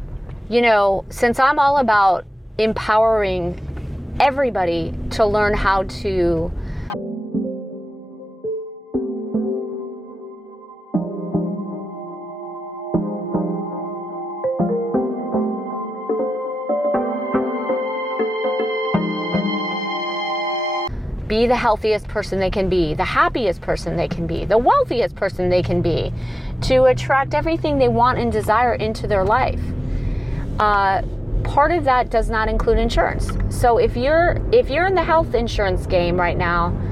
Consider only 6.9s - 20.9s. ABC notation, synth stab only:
X:1
M:4/4
L:1/16
Q:"Swing 16ths" 1/4=120
K:Am
V:1 name="Synth stab"
[A,B,CG]3 [G,A,CG]12- [G,A,CG] | [A,B,CG]3 [A,B,CG]12- [A,B,CG] | [F,G,_A,_E]3 [F,G,A,E]12- [F,G,A,E] | [F,G,_A,_E]3 [F,G,A,E]8- [F,G,A,E]2 [F,G,A,F] z2 |
[A,B,CG]3 [G,A,CG]12- [G,A,CG] | [A,B,CG]3 [A,B,CG]12- [A,B,CG] | [F,G,_A,_E]3 [F,G,A,E]12- [F,G,A,E] |]